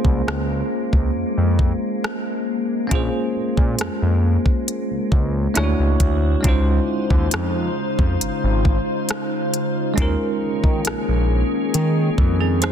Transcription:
Already playing: ambient pad G#3 A#3, tine electric piano A#3 C#4 F4 G#4 C5
0.05 analog synth bass C2, kick
0.27 analog synth bass C#2, cross-stick
0.93 analog synth bass C#2, kick
1.16 analog synth bass F2
1.37 analog synth bass F2
1.59 kick
2.04 cross-stick
2.87 tine electric piano A#3 C#4 F4
2.91 analog synth bass A#1, tine electric piano G#4 C5, kick, closed hi-hat
3.36 analog synth bass A#2
3.57 analog synth bass A#2, kick
3.79 analog synth bass F2, cross-stick, closed hi-hat
4.02 analog synth bass F2
4.46 kick
4.68 closed hi-hat
4.90 analog synth bass C#2
5.12 analog synth bass C#2, kick
5.54 analog synth bass D2, tine electric piano A3 D4 E4 F4 C#5, cross-stick, closed hi-hat
5.64 tine electric piano F#4
5.79 analog synth bass C#2
6.00 analog synth bass D2, kick, closed hi-hat
6.41 analog synth bass C#2, ambient pad C#3 D#4 F4 C5, tine electric piano G#3 C#4 D#4, kick, closed hi-hat
6.47 tine electric piano F4 C5
7.10 analog synth bass D#2, kick
7.31 analog synth bass F2, cross-stick, closed hi-hat
7.99 analog synth bass F2, kick
8.21 analog synth bass G#1, closed hi-hat
8.44 analog synth bass G#1
8.65 kick
9.09 cross-stick, closed hi-hat
9.54 closed hi-hat
9.94 ambient pad D#3 A#3 C#4 G#4, tine electric piano G#3 C#4, kick, closed hi-hat
9.98 analog synth bass D#2, tine electric piano D#4 F4
10.02 tine electric piano A#4
10.42 analog synth bass D#3
10.64 analog synth bass D#3, kick
10.85 analog synth bass A#1, cross-stick, closed hi-hat
11.08 analog synth bass A#1
11.74 analog synth bass D#3, closed hi-hat
12.18 analog synth bass F2, kick
12.40 tine electric piano C4 G#4
12.62 tine electric piano D#4 C5, cross-stick, closed hi-hat

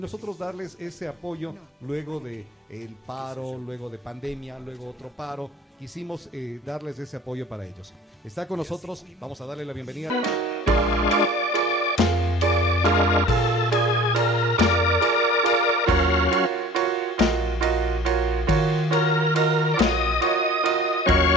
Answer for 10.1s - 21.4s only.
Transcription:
Already playing: tonewheel organ B3
10.23 grand piano D#4 F#4 A#4 D#5, snare, ride
10.66 analog synth bass A#1, tonewheel organ G#3 D4 F4, grand piano F4 G#4 A#4 D5, kick, ride
11.10 grand piano F4 G#4 A#4 F5, tonewheel organ D5, ride
11.54 grand piano F4 G#4 A#4 D5, ride
11.98 analog synth bass F2, grand piano F4 G#4 A#4 F5, snare, ride
12.41 grand piano F4 G#4 A#4 D5, tonewheel organ D5, ride
12.84 tonewheel organ G#3 D4 F4 A#4, grand piano F4 G#4 A#4 F5, ride
13.27 analog synth bass A#2, grand piano F4 G#4 A#4 F5, tonewheel organ A4, kick, ride
13.71 grand piano F4 G#4 A#4 D5, tonewheel organ G#4, ride
14.14 grand piano F4 G#4 A#4 D5, tonewheel organ A#4, ride
14.58 analog synth bass F2, grand piano F4 G#4 A#4 D5, tonewheel organ A#4 D5, snare, ride
15.01 grand piano F4 G#4 A#4 D5, ride
15.43 grand piano F4 G#4 A#4 F5, ride
15.86 analog synth bass D#2, tonewheel organ F#3 C#4 F5, grand piano F4 F#4 A#4 C#5, kick, ride
16.30 grand piano F4 F#4 A#4 C#5, ride
16.75 grand piano F4 F#4 A#4 C#5, ride
17.18 analog synth bass A#1, grand piano F4 F#4 A#4 D#5, snare, ride
17.61 grand piano F4 F#4 A#4 D#5, ride
18.05 grand piano F4 F#4 A#4 C#5, ride
18.47 analog synth bass D#3, grand piano F4 F#4 A#4 C#5, kick, ride
18.90 grand piano F4 F#4 A#4 C#5, tonewheel organ A#4, ride
19.35 grand piano F4 F#4 A#4 D#5, tonewheel organ A#4, ride
19.74 grand piano F4 F#4 A#4 C#5, tonewheel organ D5
19.79 analog synth bass A#1, tonewheel organ D#5, snare, ride
20.21 grand piano F4 F#4 A#4 C#5, tonewheel organ D#5, ride
20.63 grand piano F4 F#4 A#4 D#5, ride
21.06 analog synth bass D#2, tonewheel organ F#3 C#4 C#5 F5, grand piano F4 F#4 A#4 D#5, kick, ride

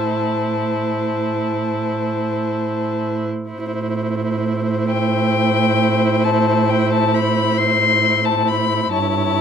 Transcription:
Already playing: cello A2, viola E4, violin C5 A5
3.51 cello A2, viola E4, violin C5
4.89 violin G5
6.24 violin A5
6.70 violin G5
6.93 violin A5
7.14 violin B5
7.58 violin C6
8.25 violin A5
8.48 violin B5
8.92 cello G2, viola E4, violin C#5 A5

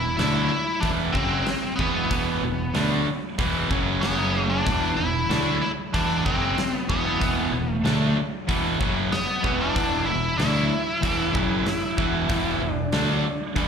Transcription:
Already playing: fingered electric bass E1, distorted electric guitar E2 B2, lead electric guitar E4
0.17 fingered electric bass D2, distorted electric guitar D3 A3 D4, lead electric guitar E4, snare, open hi-hat
0.48 lead electric guitar E4, muted distorted electric guitar stroke, muted overdriven electric guitar stroke, muted fingered electric bass stroke
0.80 fingered electric bass E1, distorted electric guitar E2 B2 E3, lead electric guitar D4, kick, open hi-hat
1.13 fingered electric bass F#1, distorted electric guitar F#2 C#3 F#3, lead electric guitar C4, kick
1.46 muted fingered electric bass stroke, muted overdriven electric guitar stroke, muted distorted electric guitar stroke, snare, open hi-hat
1.76 fingered electric bass E1, distorted electric guitar E2 B2, lead electric guitar B3, kick
1.80 distorted electric guitar E3
2.11 fingered electric bass E1, distorted electric guitar E2 B2 E3, kick, open hi-hat
2.43 fingered electric bass E1, distorted electric guitar E2 B2
2.74 fingered electric bass D2, distorted electric guitar D3 A3 D4, snare, open hi-hat
3.06 muted fingered electric bass stroke, muted overdriven electric guitar stroke, muted distorted electric guitar stroke
3.39 fingered electric bass E1, distorted electric guitar E2 B2 E3, kick, open hi-hat
3.71 fingered electric bass F#1, distorted electric guitar F#2 C#3 F#3, kick
4.01 fingered electric bass F#1, distorted electric guitar F#2 C#3 F#3, lead electric guitar B3, snare, open hi-hat
4.50 lead electric guitar D4
4.67 fingered electric bass E1, distorted electric guitar E2 B2 E3, kick, open hi-hat
4.96 fingered electric bass E1, distorted electric guitar E2 B2, lead electric guitar E4
5.30 fingered electric bass D2, distorted electric guitar D3 A3 D4, snare, open hi-hat
5.61 lead electric guitar E4, muted overdriven electric guitar stroke, muted fingered electric bass stroke, muted distorted electric guitar stroke
5.94 fingered electric bass E1, distorted electric guitar E2 B2 E3, lead electric guitar D4, kick, open hi-hat
6.25 fingered electric bass F#1, distorted electric guitar F#2 C#3 F#3, lead electric guitar C4, kick
6.58 muted overdriven electric guitar stroke, muted fingered electric bass stroke, muted distorted electric guitar stroke, snare, open hi-hat
6.72 lead electric guitar B3
6.89 fingered electric bass E1, distorted electric guitar E2 B2 E3, lead electric guitar B3, kick
7.21 fingered electric bass E1, distorted electric guitar E2 B2 E3, kick, open hi-hat
7.54 fingered electric bass E1, distorted electric guitar E2 B2
7.73 lead electric guitar A3
7.85 fingered electric bass D2, distorted electric guitar D3 A3 D4, snare, open hi-hat
8.17 muted overdriven electric guitar stroke, muted distorted electric guitar stroke, muted fingered electric bass stroke
8.48 fingered electric bass E1, distorted electric guitar E2 B2 E3, kick, open hi-hat
8.80 fingered electric bass F#1, distorted electric guitar F#2 C#3 F#3, kick
9.12 lead electric guitar B3, muted distorted electric guitar stroke, muted overdriven electric guitar stroke, muted fingered electric bass stroke, snare, open hi-hat
9.43 fingered electric bass E1, distorted electric guitar E2 B2 E3, kick
9.61 lead electric guitar D4
9.76 fingered electric bass E1, distorted electric guitar E2 B2 E3, kick, open hi-hat
10.06 fingered electric bass E1, distorted electric guitar E2 B2, lead electric guitar E4
10.38 fingered electric bass D2, distorted electric guitar D3 A3 D4, lead electric guitar E4, snare, open hi-hat
10.71 muted distorted electric guitar stroke, muted overdriven electric guitar stroke, muted fingered electric bass stroke
11.01 fingered electric bass E1, distorted electric guitar E2 B2 E3, kick, open hi-hat
11.33 fingered electric bass F#1, distorted electric guitar F#2 C#3 F#3, kick
11.66 muted distorted electric guitar stroke, muted fingered electric bass stroke, muted overdriven electric guitar stroke, snare, open hi-hat
11.97 fingered electric bass E1, distorted electric guitar E2 B2 E3, kick
12.29 fingered electric bass E1, distorted electric guitar E2 B2 E3, kick, open hi-hat
12.61 fingered electric bass E1, distorted electric guitar E2 B2
12.75 lead electric guitar D4
12.92 fingered electric bass D2, distorted electric guitar D3 A3 D4, snare, open hi-hat
13.25 muted distorted electric guitar stroke, muted fingered electric bass stroke, muted overdriven electric guitar stroke
13.55 fingered electric bass E1, distorted electric guitar E2 B2 E3, kick, open hi-hat

